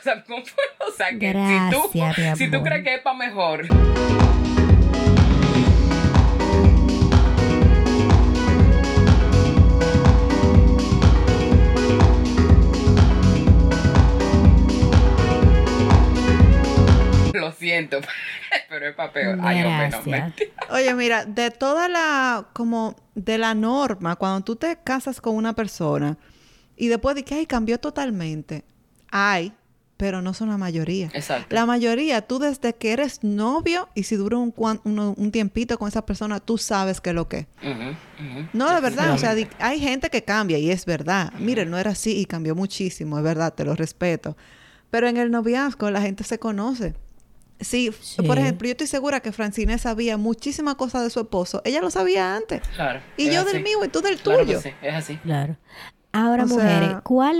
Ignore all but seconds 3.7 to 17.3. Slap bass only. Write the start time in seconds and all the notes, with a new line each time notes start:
3.72 G#2
4.09 G#2
4.45 muted slap bass stroke
4.57 D#2
4.69 F#2
5.06 F#1
5.30 C#2
5.42 muted slap bass stroke
5.55 B2
5.67 C#2
6.04 C#2
6.52 D#2
6.64 B2
7.01 A#1
7.37 G#1
7.50 D#3
7.62 G#2
7.99 G#2
8.35 muted slap bass stroke
8.47 D#2
8.59 F#2
8.97 F#1
9.33 F#1
9.45 D#3
9.57 C#2
9.94 C#2
10.43 D#2
10.54 B2
10.91 A#1
11.28 G#1
11.40 D#3
11.52 G#2
11.89 G#2
12.25 muted slap bass stroke
12.38 D#2
12.49 F#2
12.87 F#1
13.23 F#1
13.35 D#3
13.47 C#2
13.84 C#2
14.33 D#2
14.45 B2
14.82 A#1
15.18 G#1
15.31 D#3
15.42 G#2
15.79 G#2
16.15 muted slap bass stroke
16.28 D#2
16.40 F#2
16.77 F#1
17.13 F#1
17.25 D#3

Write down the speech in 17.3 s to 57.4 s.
lo siento, pero es para peor. Ay, hombre, no. Oye, mira, de toda la, como de la norma, cuando tú te casas con una persona y después de que, ay, cambió totalmente, hay, pero no son la mayoría. Exacto. La mayoría, tú desde que eres novio y si dura un, uno- un tiempito con esa persona, tú sabes que es lo que es. Ujú, ujú. No, de verdad, o sea, hay gente que cambia y es verdad. Mire, no era así y cambió muchísimo, es verdad, te lo respeto. Pero en el noviazgo la gente se conoce. Sí, Sí. por ejemplo, yo estoy segura que Francine sabía muchísimas cosas de su esposo. Ella lo sabía antes. Claro. Y yo así. del mío y tú del Claro que tuyo. sí, es así. Claro. Ahora, O sea- mujeres, ¿cuál